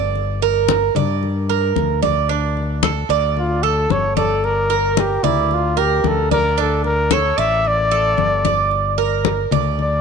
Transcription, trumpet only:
3.39 F4
3.63 A4
3.91 C#5
4.17 A4
4.45 A#4
4.99 G4
5.24 E4
5.54 F4
5.79 G4
6.07 A4
6.32 A#4
6.61 A4
6.85 A#4
7.13 C#5
7.39 E5
7.68 D5
9.81 D5

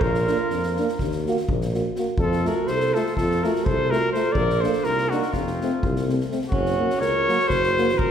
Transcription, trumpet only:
0.01 A#4
2.20 A4
2.47 A#4
2.67 C5
2.94 A4
3.17 A4
3.44 A#4
3.65 C5
3.91 A#4
4.12 C5
4.32 D5
4.61 C5
4.85 A#4
5.11 F#4
5.33 F4
6.49 F#4
7.00 C#5
7.48 C5
7.98 A#4

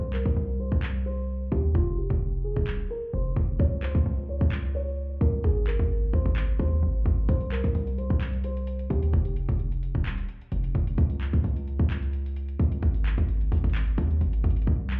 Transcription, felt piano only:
Already playing: C5
0.13 A#4
0.60 C5
1.06 C5
1.52 G4
1.75 F4
1.98 G4
2.44 G#4
2.90 A#4
3.13 C5
3.60 C#5
3.83 C5
4.29 C#5
4.75 C#5
5.21 A#4
5.44 G#4
5.67 A#4
6.13 C5
6.59 C5
7.29 C5
7.52 A#4
7.98 C5
8.44 C5
8.90 G4

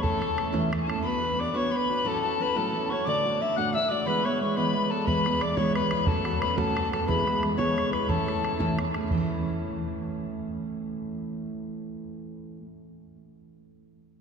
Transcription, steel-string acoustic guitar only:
0.02 A2 E3 A3 C#4 E4
0.20 A3 C#4 E4
0.36 E3 A3 C#4 E4
0.52 A2 E3 A3 C#4 E4
0.71 E3 A3 C#4 E4
0.87 A3 C#4 E4
1.03 B3 D4 F#4 B4
1.21 D4 F#4 B4
1.37 B3 D4 F#4 B4
1.54 B3 D4 F#4 B4
1.71 B3 D4 F#4 B4
1.89 D4 F#4 B4
2.04 A2 F#3 C#4 E4 F#4
2.23 C#4 E4 F#4
2.40 F#3 C#4 E4 F#4
2.55 A2 F#3 C#4 E4 F#4
2.74 F#3 C#4 E4 F#4
2.90 C#4 E4 F#4
3.07 D2 A2 D3 A3 D4 F#4
3.25 D3 A3 D4 F#4
3.41 D3 A3 D4 F#4
3.58 D2 A2 D3 A3 D4 F#4
3.75 D3 D4 F#4
3.91 D3 A3 D4 F#4
4.06 E3 G#3 B3 E4
4.24 G#3 B3 E4
4.41 E3 G#3 B3 E4
4.57 E3 G#3 B3 E4
4.74 E3 G#3 B3 E4
4.90 G#3 B3 E4
5.07 E3 G#3 B3 E4
5.25 G#3 B3 E4
5.41 E3 G#3 B3 E4
5.58 E3 G#3 B3 E4
5.76 E3 G#3 B3 E4
5.92 G#3 B3 E4
6.07 F#3 A3 C#4 F#4
6.24 A3 C#4 F#4
6.41 F#3 A3 C#4 F#4
6.58 F#3 A3 C#4 F#4
6.75 F#3 A3 C#4 F#4
6.92 A3 C#4 F#4
7.08 E3 G#3 B3 E4
7.26 G#3 B3 E4
7.42 E3 G#3 B3 E4
7.57 E3 G#3 B3 E4
7.76 E3 G#3 B3 E4
7.91 G#3 B3 E4
8.08 A2 E3 A3 C#4 E4
8.26 A3 C#4 E4
8.42 E3 A3 C#4 E4
8.59 A2 E3 A3 C#4 E4
8.78 E3 A3 C#4 E4
8.94 A3 C#4 E4
9.08 A2 E3
9.14 A3 C#4
9.20 E4

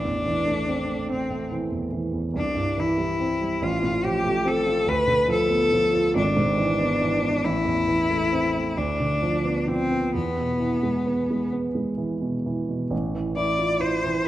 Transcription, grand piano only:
Already playing: A1
0.05 E2
0.26 E3
0.47 A3
0.68 C4
0.90 A3
1.09 C4
1.30 A3
1.51 E3
1.71 E2
1.93 E3
2.12 E2
2.34 C2
2.55 G2
2.77 E3
2.98 G3
3.20 C4
3.41 G3
3.62 A1
3.83 A2
4.04 F3
4.24 A3
4.45 C4
4.66 F4
4.86 D2
5.07 D3
5.28 F3
5.49 B3
5.72 F3
5.93 F4
6.15 G#1
6.37 G#2
6.58 E3
6.80 B3
7.01 E3
7.22 B3
7.44 A1
7.65 E2
7.88 E3
8.10 A3
8.32 C4
8.55 A3
8.77 D2
9.00 D3
9.22 F3
9.45 B3
9.68 F3
9.91 B3
10.14 E2
10.37 B2
10.60 E3
10.83 G#3
11.06 B3
11.31 G#3
11.53 B3
11.75 G#3
11.98 E3
12.22 B2
12.46 E3
12.68 B2
12.90 A1
13.14 E3
13.37 E4
13.59 F4
13.80 E4
14.04 E3

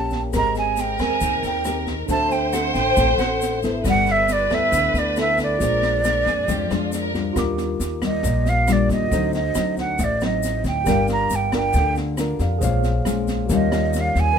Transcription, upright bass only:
Already playing: A#1
0.33 G#1
0.99 D#2
1.21 D#2
1.43 D#2
2.09 D2
2.75 A1
2.97 A1
3.17 A1
3.85 G1
4.51 D2
4.72 D2
4.94 D2
5.60 A#1
6.26 F2
6.48 F2
6.71 F2
7.36 D#2
7.80 D#2
8.23 A#1
8.89 D#2
9.11 D2
9.56 D2
9.99 A1
10.64 D2
10.87 G1
11.30 G1
11.74 D2
12.39 F2
12.61 A#1
13.06 A#1
13.50 D#2
14.15 D#2

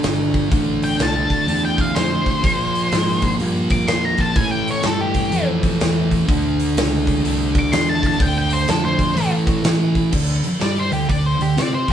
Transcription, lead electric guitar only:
0.84 G5
1.02 A5
1.65 G5
1.81 F5
1.95 C5
3.72 D6
3.88 C6
4.05 A#5
4.21 A5
4.36 G#5
4.51 G5
4.71 C#5
4.86 A4
5.01 G4
7.59 D6
7.73 C6
7.89 A5
8.07 A5
8.22 G5
8.38 G5
8.53 C5
8.70 A4
8.85 C5
10.62 D5
10.80 C5
10.93 G4
11.09 D5
11.26 C5
11.42 G4
11.58 D5
11.74 C5

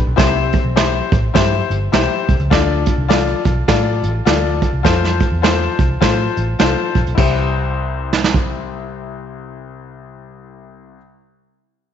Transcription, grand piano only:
0.16 C4 E4 G4 C5
0.76 E4 G4 C5
1.34 E4 G4 C5
1.92 E4 G4 C5
2.50 D3 F4 A4 D5
3.08 F4 A4 D5
3.68 F4 A4 D5
4.25 F4 A4 D5
4.83 F4 A4 C5
5.42 F4 A4 C5
6.00 F4 A4 C5
6.59 F4 A4 C5
7.15 C2 E4 G4
7.20 C5

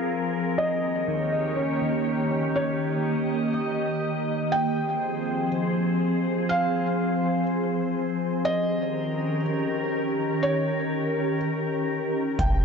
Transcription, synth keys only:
Already playing: F5
0.58 D#5
1.08 D#3
1.32 D#5
1.57 C#4
1.82 D#3
2.31 C#4
3.54 D#5

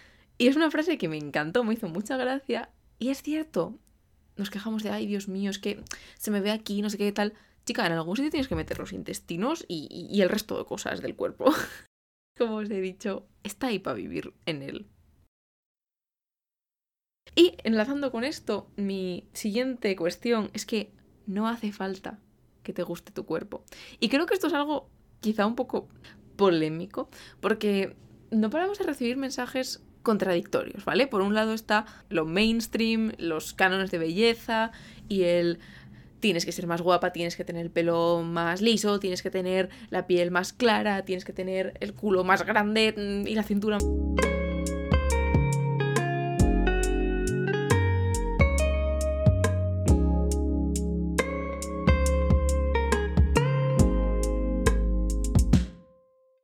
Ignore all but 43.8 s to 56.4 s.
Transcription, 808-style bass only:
Already playing: C#2
44.92 C#2
45.35 C#3
46.40 F#1
47.27 C#3
47.71 F#2
48.14 F1
48.40 C#2
49.27 F#2
49.88 C#2
51.88 C#2
52.30 C#2
53.17 C#2
53.36 C#3
53.79 G#1
54.66 G#1
55.35 G#1

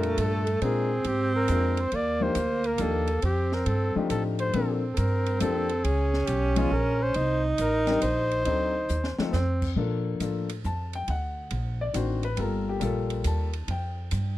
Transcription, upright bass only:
Already playing: F2
0.18 G2
0.62 A#2
1.05 G#2
1.49 F2
1.92 D#2
2.35 D2
2.80 D#2
3.23 F2
3.66 G2
3.96 muted upright bass stroke
4.10 A2
4.54 A#2
4.98 G2
5.41 F2
5.84 C#2
6.28 B1
6.71 A#1
7.16 C2
7.59 A1
8.02 A#1
8.46 D2
8.90 D#2
9.19 muted upright bass stroke
9.33 F2
9.76 A#2
10.20 A2
10.65 F2
11.08 D2
11.51 A#1
11.94 A1
12.38 G1
12.81 A#1
13.25 D#2
13.68 F2
14.12 G2

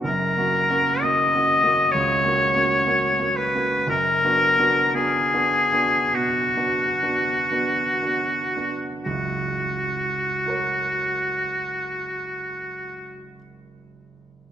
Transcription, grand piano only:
0.04 F#1 F#2
0.37 A#3 C#4 F#4
0.70 A#3 C#4 F#4
1.02 A#3 C#4 F#4
1.34 A#3 C#4 F#4
1.63 A#3 C#4 F#4
1.94 C#2
2.24 A#3 C#4 F#4
2.55 A#3 C#4 F#4
2.87 A#3 C#4 F#4
3.19 A#3 C#4 F#4
3.55 A#3 C#4 F#4
3.87 F#1 F#2
4.24 B3 D4 F#4
4.59 B3 D4 F#4
4.95 B3 D4 F#4
5.34 B3 D4 F#4
5.73 B3 D4 F#4
6.13 B2
6.57 B3 D4 F#4
7.03 B3 D4 F#4
7.51 B3 D4 F#4
8.02 B3 D4 F#4
8.56 B3 D4 F#4
9.06 F#1 C#2
10.46 F#4 A#4 C#5

